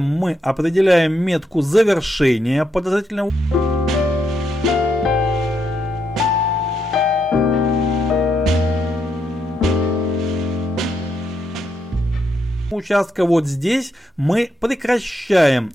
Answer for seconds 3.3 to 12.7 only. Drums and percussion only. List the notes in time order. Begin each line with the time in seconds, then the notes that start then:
3.88 brush sweep, snare, hi-hat pedal
4.64 snare
5.01 brush sweep
6.16 brush sweep, snare, hi-hat pedal
7.31 brush sweep
8.46 brush sweep, snare, hi-hat pedal
9.63 brush sweep, snare
10.77 brush sweep, snare, hi-hat pedal
11.55 snare
11.94 brush sweep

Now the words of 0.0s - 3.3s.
мы определяем метку завершения подозрительного